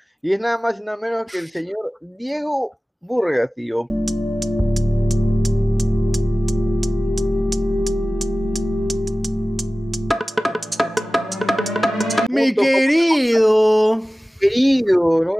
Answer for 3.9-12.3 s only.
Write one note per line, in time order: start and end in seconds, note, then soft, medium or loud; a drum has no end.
3.90 4.58 D1 medium
3.90 10.07 A3 medium
3.90 10.07 F4 medium
3.90 4.57 D5 medium
4.08 closed hi-hat medium
4.42 closed hi-hat medium
4.59 10.10 D1 medium
4.59 10.09 G4 medium
4.76 closed hi-hat medium
5.11 closed hi-hat medium
5.45 closed hi-hat medium
5.80 closed hi-hat medium
6.14 closed hi-hat medium
6.48 closed hi-hat medium
6.83 closed hi-hat medium
7.18 closed hi-hat medium
7.52 closed hi-hat medium
7.87 closed hi-hat medium
8.21 closed hi-hat medium
8.56 closed hi-hat medium
8.90 closed hi-hat medium
9.07 closed hi-hat soft
9.24 closed hi-hat medium
9.59 closed hi-hat medium
9.94 closed hi-hat medium
10.10 12.27 A3 medium
10.10 12.27 F4 medium
10.10 12.27 D5 medium
10.10 kick medium
10.10 snare soft
10.10 riser medium
10.21 cross-stick soft
10.28 closed hi-hat medium
10.38 cross-stick medium
10.45 kick medium
10.45 snare soft
10.55 cross-stick medium
10.63 closed hi-hat medium
10.72 shaker medium
10.80 kick medium
10.80 cross-stick medium
10.80 snare soft
10.97 cross-stick medium
10.97 closed hi-hat medium
11.14 kick medium
11.14 cross-stick medium
11.14 snare medium
11.32 closed hi-hat medium
11.32 shaker soft
11.41 cross-stick medium
11.49 kick medium
11.49 snare medium
11.59 cross-stick medium
11.66 closed hi-hat medium
11.76 cross-stick medium
11.83 kick loud
11.83 snare medium
12.01 cross-stick medium
12.01 closed hi-hat medium
12.10 shaker medium
12.18 kick medium
12.18 cross-stick medium
12.18 snare medium